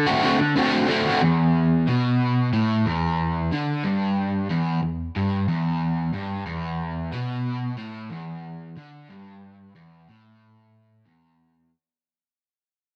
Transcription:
0, 0, Header, 1, 3, 480
1, 0, Start_track
1, 0, Key_signature, 1, "minor"
1, 0, Tempo, 655738
1, 890, Time_signature, 4, 2, 24, 8
1, 9480, End_track
2, 0, Start_track
2, 0, Title_t, "Overdriven electric guitar"
2, 0, Program_c, 0, 29
2, 48, Note_on_c, 0, 66, 77
2, 58, Note_on_c, 0, 60, 67
2, 66, Note_on_c, 0, 57, 65
2, 164, Note_off_c, 0, 57, 0
2, 168, Note_on_c, 0, 50, 66
2, 172, Note_off_c, 0, 60, 0
2, 173, Note_on_c, 0, 57, 71
2, 177, Note_off_c, 0, 66, 0
2, 181, Note_on_c, 0, 60, 76
2, 185, Note_on_c, 0, 66, 76
2, 284, Note_off_c, 0, 66, 0
2, 286, Note_off_c, 0, 60, 0
2, 291, Note_off_c, 0, 57, 0
2, 403, Note_off_c, 0, 50, 0
2, 412, Note_on_c, 0, 50, 84
2, 419, Note_on_c, 0, 57, 87
2, 424, Note_on_c, 0, 60, 89
2, 427, Note_on_c, 0, 66, 85
2, 638, Note_off_c, 0, 50, 0
2, 647, Note_off_c, 0, 57, 0
2, 647, Note_on_c, 0, 50, 66
2, 654, Note_off_c, 0, 60, 0
2, 656, Note_on_c, 0, 57, 68
2, 657, Note_off_c, 0, 66, 0
2, 663, Note_on_c, 0, 60, 65
2, 666, Note_on_c, 0, 66, 83
2, 874, Note_off_c, 0, 50, 0
2, 879, Note_off_c, 0, 57, 0
2, 882, Note_off_c, 0, 60, 0
2, 884, Note_off_c, 0, 66, 0
2, 891, Note_on_c, 0, 40, 81
2, 1363, Note_off_c, 0, 40, 0
2, 1371, Note_on_c, 0, 47, 95
2, 1843, Note_off_c, 0, 47, 0
2, 1853, Note_on_c, 0, 45, 101
2, 2084, Note_off_c, 0, 45, 0
2, 2094, Note_on_c, 0, 40, 96
2, 2565, Note_off_c, 0, 40, 0
2, 2573, Note_on_c, 0, 50, 87
2, 2804, Note_off_c, 0, 50, 0
2, 2813, Note_on_c, 0, 43, 87
2, 3284, Note_off_c, 0, 43, 0
2, 3297, Note_on_c, 0, 40, 102
2, 3526, Note_off_c, 0, 40, 0
2, 3534, Note_on_c, 0, 40, 65
2, 3724, Note_off_c, 0, 40, 0
2, 3778, Note_on_c, 0, 43, 100
2, 4007, Note_off_c, 0, 43, 0
2, 4015, Note_on_c, 0, 40, 99
2, 4486, Note_off_c, 0, 40, 0
2, 4491, Note_on_c, 0, 43, 88
2, 4724, Note_off_c, 0, 43, 0
2, 4731, Note_on_c, 0, 40, 84
2, 5204, Note_off_c, 0, 40, 0
2, 5214, Note_on_c, 0, 47, 103
2, 5686, Note_off_c, 0, 47, 0
2, 5695, Note_on_c, 0, 45, 93
2, 5926, Note_off_c, 0, 45, 0
2, 5934, Note_on_c, 0, 40, 95
2, 6406, Note_off_c, 0, 40, 0
2, 6416, Note_on_c, 0, 50, 88
2, 6647, Note_off_c, 0, 50, 0
2, 6654, Note_on_c, 0, 43, 85
2, 7127, Note_off_c, 0, 43, 0
2, 7140, Note_on_c, 0, 40, 92
2, 7369, Note_off_c, 0, 40, 0
2, 7383, Note_on_c, 0, 45, 88
2, 8091, Note_off_c, 0, 45, 0
2, 8095, Note_on_c, 0, 40, 85
2, 8567, Note_off_c, 0, 40, 0
2, 9480, End_track
3, 0, Start_track
3, 0, Title_t, "Muted overdriven electric guitar strokes"
3, 293, Note_on_c, 9, 29, 44
3, 366, Note_off_c, 9, 29, 0
3, 9480, End_track
0, 0, End_of_file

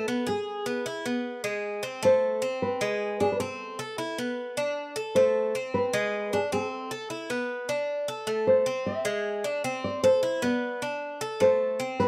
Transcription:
0, 0, Header, 1, 3, 480
1, 0, Start_track
1, 0, Key_signature, 0, "minor"
1, 0, Tempo, 390625
1, 571, Time_signature, 4, 2, 24, 8
1, 14840, End_track
2, 0, Start_track
2, 0, Title_t, "Nylon-string guitar"
2, 0, Program_c, 0, 24
2, 0, Note_on_c, 0, 69, 86
2, 346, Note_off_c, 0, 69, 0
2, 351, Note_on_c, 0, 68, 85
2, 1973, Note_off_c, 0, 68, 0
2, 2516, Note_on_c, 0, 72, 107
2, 3217, Note_off_c, 0, 72, 0
2, 3222, Note_on_c, 0, 71, 104
2, 3935, Note_off_c, 0, 71, 0
2, 3940, Note_on_c, 0, 68, 88
2, 4075, Note_off_c, 0, 68, 0
2, 4080, Note_on_c, 0, 71, 65
2, 4169, Note_off_c, 0, 71, 0
2, 4174, Note_on_c, 0, 69, 80
2, 5085, Note_off_c, 0, 69, 0
2, 6331, Note_on_c, 0, 72, 114
2, 7050, Note_off_c, 0, 72, 0
2, 7055, Note_on_c, 0, 71, 110
2, 7726, Note_off_c, 0, 71, 0
2, 7783, Note_on_c, 0, 68, 87
2, 7846, Note_off_c, 0, 68, 0
2, 8028, Note_on_c, 0, 69, 78
2, 8932, Note_off_c, 0, 69, 0
2, 10411, Note_on_c, 0, 72, 93
2, 10859, Note_off_c, 0, 72, 0
2, 10892, Note_on_c, 0, 76, 113
2, 11703, Note_off_c, 0, 76, 0
2, 11703, Note_on_c, 0, 74, 113
2, 12044, Note_off_c, 0, 74, 0
2, 12095, Note_on_c, 0, 74, 94
2, 12318, Note_off_c, 0, 74, 0
2, 12330, Note_on_c, 0, 72, 90
2, 12778, Note_off_c, 0, 72, 0
2, 12827, Note_on_c, 0, 74, 90
2, 13267, Note_off_c, 0, 74, 0
2, 14025, Note_on_c, 0, 72, 108
2, 14691, Note_off_c, 0, 72, 0
2, 14742, Note_on_c, 0, 71, 114
2, 14840, Note_off_c, 0, 71, 0
2, 14840, End_track
3, 0, Start_track
3, 0, Title_t, "Cuban tres"
3, 0, Program_c, 1, 25
3, 98, Note_on_c, 1, 59, 79
3, 326, Note_on_c, 1, 68, 75
3, 327, Note_off_c, 1, 59, 0
3, 795, Note_off_c, 1, 68, 0
3, 811, Note_on_c, 1, 59, 81
3, 1044, Note_off_c, 1, 59, 0
3, 1055, Note_on_c, 1, 64, 77
3, 1286, Note_off_c, 1, 64, 0
3, 1298, Note_on_c, 1, 59, 75
3, 1761, Note_off_c, 1, 59, 0
3, 1768, Note_on_c, 1, 56, 86
3, 2236, Note_off_c, 1, 56, 0
3, 2247, Note_on_c, 1, 60, 81
3, 2482, Note_off_c, 1, 60, 0
3, 2489, Note_on_c, 1, 57, 89
3, 2957, Note_off_c, 1, 57, 0
3, 2972, Note_on_c, 1, 60, 77
3, 3438, Note_off_c, 1, 60, 0
3, 3454, Note_on_c, 1, 56, 93
3, 3919, Note_off_c, 1, 56, 0
3, 3936, Note_on_c, 1, 62, 70
3, 4168, Note_off_c, 1, 62, 0
3, 4179, Note_on_c, 1, 60, 82
3, 4642, Note_off_c, 1, 60, 0
3, 4657, Note_on_c, 1, 69, 77
3, 4888, Note_off_c, 1, 69, 0
3, 4893, Note_on_c, 1, 64, 74
3, 5126, Note_off_c, 1, 64, 0
3, 5141, Note_on_c, 1, 59, 79
3, 5603, Note_off_c, 1, 59, 0
3, 5618, Note_on_c, 1, 62, 84
3, 6082, Note_off_c, 1, 62, 0
3, 6093, Note_on_c, 1, 69, 85
3, 6326, Note_off_c, 1, 69, 0
3, 6340, Note_on_c, 1, 57, 89
3, 6803, Note_off_c, 1, 57, 0
3, 6820, Note_on_c, 1, 60, 77
3, 7283, Note_off_c, 1, 60, 0
3, 7293, Note_on_c, 1, 56, 100
3, 7759, Note_off_c, 1, 56, 0
3, 7779, Note_on_c, 1, 62, 73
3, 8010, Note_off_c, 1, 62, 0
3, 8015, Note_on_c, 1, 60, 80
3, 8481, Note_off_c, 1, 60, 0
3, 8492, Note_on_c, 1, 69, 78
3, 8721, Note_off_c, 1, 69, 0
3, 8726, Note_on_c, 1, 64, 68
3, 8963, Note_off_c, 1, 64, 0
3, 8970, Note_on_c, 1, 59, 79
3, 9438, Note_off_c, 1, 59, 0
3, 9448, Note_on_c, 1, 62, 78
3, 9917, Note_off_c, 1, 62, 0
3, 9931, Note_on_c, 1, 69, 81
3, 10162, Note_on_c, 1, 57, 87
3, 10166, Note_off_c, 1, 69, 0
3, 10633, Note_off_c, 1, 57, 0
3, 10643, Note_on_c, 1, 60, 75
3, 11114, Note_off_c, 1, 60, 0
3, 11120, Note_on_c, 1, 56, 93
3, 11592, Note_off_c, 1, 56, 0
3, 11604, Note_on_c, 1, 62, 73
3, 11842, Note_off_c, 1, 62, 0
3, 11850, Note_on_c, 1, 60, 86
3, 12317, Note_off_c, 1, 60, 0
3, 12332, Note_on_c, 1, 69, 84
3, 12562, Note_off_c, 1, 69, 0
3, 12567, Note_on_c, 1, 64, 74
3, 12803, Note_off_c, 1, 64, 0
3, 12808, Note_on_c, 1, 59, 84
3, 13276, Note_off_c, 1, 59, 0
3, 13297, Note_on_c, 1, 62, 76
3, 13761, Note_off_c, 1, 62, 0
3, 13775, Note_on_c, 1, 69, 83
3, 14007, Note_off_c, 1, 69, 0
3, 14012, Note_on_c, 1, 57, 79
3, 14479, Note_off_c, 1, 57, 0
3, 14495, Note_on_c, 1, 60, 76
3, 14840, Note_off_c, 1, 60, 0
3, 14840, End_track
0, 0, End_of_file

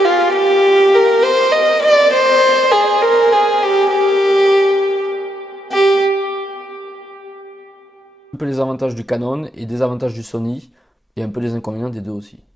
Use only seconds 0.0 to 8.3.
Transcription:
0, 0, Header, 1, 2, 480
1, 0, Start_track
1, 0, Tempo, 595948
1, 296, Time_signature, 6, 3, 24, 8
1, 6712, End_track
2, 0, Start_track
2, 0, Title_t, "Violin"
2, 0, Program_c, 0, 40
2, 34, Note_on_c, 0, 65, 73
2, 260, Note_off_c, 0, 65, 0
2, 265, Note_on_c, 0, 67, 87
2, 759, Note_on_c, 0, 70, 81
2, 771, Note_off_c, 0, 67, 0
2, 987, Note_on_c, 0, 72, 89
2, 999, Note_off_c, 0, 70, 0
2, 1223, Note_on_c, 0, 75, 81
2, 1235, Note_off_c, 0, 72, 0
2, 1464, Note_off_c, 0, 75, 0
2, 1469, Note_on_c, 0, 74, 91
2, 1705, Note_off_c, 0, 74, 0
2, 1717, Note_on_c, 0, 72, 98
2, 2185, Note_on_c, 0, 68, 79
2, 2197, Note_off_c, 0, 72, 0
2, 2432, Note_on_c, 0, 70, 87
2, 2444, Note_off_c, 0, 68, 0
2, 2677, Note_on_c, 0, 68, 76
2, 2689, Note_off_c, 0, 70, 0
2, 2917, Note_on_c, 0, 67, 83
2, 2929, Note_off_c, 0, 68, 0
2, 3139, Note_off_c, 0, 67, 0
2, 3144, Note_on_c, 0, 67, 76
2, 4087, Note_off_c, 0, 67, 0
2, 4606, Note_on_c, 0, 67, 83
2, 4834, Note_off_c, 0, 67, 0
2, 6712, End_track
0, 0, End_of_file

